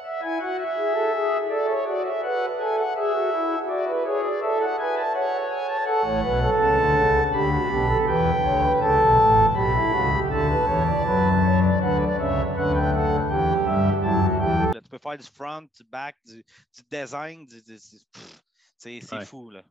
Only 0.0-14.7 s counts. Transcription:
<<
  \new Staff \with { instrumentName = "Pipe organ" } { \time 4/4 \key d \major \tempo 4 = 81 << { e''16 gis''16 fis''16 e''4~ e''16 d''16 cis''16 d''16 e''16 fis''8 gis''16 fis''16 | e''4 d''16 b'16 cis''16 d''16 e''16 fis''16 gis''16 a''16 fis''8 gis''16 a''16 | fis''4 a''4 b''4 g''4 | a''4 b''4 a''2 |
\key b \minor fis''16 d''16 e''8 fis''16 g''16 fis''8 g''8 e''8 a''8 g''8 | } \\ { r16 e'16 fis'8 gis'16 a'16 gis'8 a'8 fis'8 b'8 a'8 | gis'16 fis'16 e'8 fis'8 gis'8 a'8 b'8 cis''4 | a'16 cis''16 b'16 a'4~ a'16 g'16 fis'16 g'16 a'16 b'8 cis''16 b'16 | a'4 g'16 e'16 fis'16 g'16 a'16 b'16 cis''16 d''16 b'8 cis''16 d''16 |
b'8 cis''8 b'8 a'8 g'4 e'16 fis'16 g'16 a'16 | } >> }
  \new Staff \with { instrumentName = "Pipe organ" } { \clef bass \time 4/4 \key d \major r1 | r1 | r16 <a,, a,>16 <b,, b,>8 <cis, cis>16 <d, d>16 <cis, cis>8 <d, d>8 <b,, b,>8 <e, e>8 <d, d>8 | <cis, cis>16 <b,, b,>16 <a,, a,>8 <b,, b,>8 <cis, cis>8 <d, d>8 <e, e>8 <fis, fis>4 |
\key b \minor <d, d>8 <cis, cis>8 <d, d>4 <e, e>8 <g, g>8 <fis, fis>8 <e, e>8 | }
>>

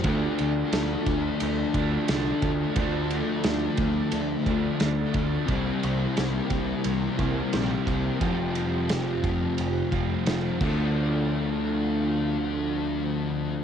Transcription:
<<
  \new Staff \with { instrumentName = "String machine" } { \time 4/4 \key d \minor \tempo 4 = 88 << { <d'' a''>1~ | <d'' a''>1 | <c'' g''>1~ | <c'' g''>2.~ <c'' g''>8 <d' f' a' f''>8~ |
<d' f' a' f''>1 | } \\ { <f' a'>1~ | <f' a'>1 | <e' bes'>1 | <f' g'>2.~ <f' g'>8 r8 |
r1 | } >> }
  \new Staff \with { instrumentName = "Overdriven electric guitar" } { \clef bass \time 4/4 \key d \minor <d f a d'>2~ <d f a d'>8 <d f a d'>8 <d f a d'>4 | <d f a d'>2~ <d f a d'>8 <d f a d'>8 <d f a d'>4 | <c g bes e'>2~ <c g bes e'>8 <c g bes e'>8 <c g bes e'>4 | <f g c' f'>2~ <f g c' f'>8 <f g c' f'>8 <f g c' f'>8 <d f a d'>8~ |
<d f a d'>1 | }
  \new Staff \with { instrumentName = "Distorted electric guitar" } { \clef bass \time 4/4 \key d \minor <d a d'>1 | <d a d'>1 | <c g c'>1 | <f, c f>2.~ <f, c f>8 <d a d'>8~ |
<d a d'>1 | }
  \new Staff \with { instrumentName = "Picked electric bass" } { \clef bass \time 4/4 \key d \minor d,8 d,8 d,8 d,8 d,8 d,8 c,8 d,8 | d,4 d,8 d,8 d,8 d,8 d,8 d,8 | c,8 c,8 c,8 c,8 c,8 c,8 bes,,8 c,8 | f,,4 f,,8 f,,8 f,,8 f,,8 f,,8 d,8~ |
d,1 | }
  \new DrumStaff \with { instrumentName = "Drums" } \drummode { \time 4/4 <bd cymr>8 cymr8 <cymr sn>8 <bd cymr>8 cymr8 <bd cymr>8 <cymr sn>8 <bd cymr>8 | <bd cymr>8 cymr8 <cymr sn>8 <bd cymr>8 cymr8 <bd cymr>8 <cymr sn>8 <bd cymr>8 | <bd cymr>8 cymr8 <cymr sn>8 <bd cymr>8 cymr8 <bd cymr>8 <cymr sn>8 <bd cymr>8 | <bd cymr>8 cymr8 <cymr sn>8 <bd cymr>8 cymr8 <bd cymr>8 <cymr sn>8 <cymc bd>8 |
r4 r4 r4 r4 | }
>>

